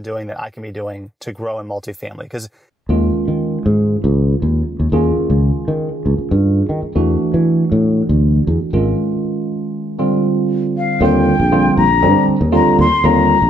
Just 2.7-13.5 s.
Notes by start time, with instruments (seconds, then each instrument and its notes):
2.89 fretless electric bass D#2, tine electric piano D#3 G#3 C#4 F4
3.28 fretless electric bass D#3
3.66 fretless electric bass G#2
4.04 fretless electric bass C#2
4.42 fretless electric bass D#2
4.80 fretless electric bass D#2
4.92 fretless electric bass D#2, tine electric piano D#3 C#4 F4 G#4
5.17 muted fretless electric bass stroke
5.30 fretless electric bass C#2
5.68 fretless electric bass D#3
6.06 fretless electric bass C#2
6.18 muted fretless electric bass stroke
6.31 fretless electric bass G2
6.69 fretless electric bass D#3
6.83 muted fretless electric bass stroke
6.95 fretless electric bass E2, tine electric piano E3 A3 D4 F#4
7.34 fretless electric bass E3
7.72 fretless electric bass A2
8.09 fretless electric bass D2
8.47 fretless electric bass E2
8.73 fretless electric bass G#1, tine electric piano D#3 G#3 C#4 F4
9.98 tine electric piano D3 G3 C4 F4
10.78 flute F5
11.01 fretless electric bass D#2, tine electric piano D3 G3 C4 F4, flute G5
11.40 fretless electric bass A#1
11.52 tine electric piano D3 G3 C4 F4
11.77 fretless electric bass A#1, flute A#5
12.02 fretless electric bass G2, tine electric piano D3 G3 C4 D4
12.28 muted fretless electric bass stroke
12.41 fretless electric bass D#2
12.52 tine electric piano D3 G3 C4 F4, flute A#5
12.66 muted fretless electric bass stroke
12.79 fretless electric bass D#2, flute C6
13.04 fretless electric bass D#2, tine electric piano D3 G3 C4 F4, flute A#5
13.42 fretless electric bass A#1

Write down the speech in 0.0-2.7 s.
doing that I can be doing to grow in multifamily? Because,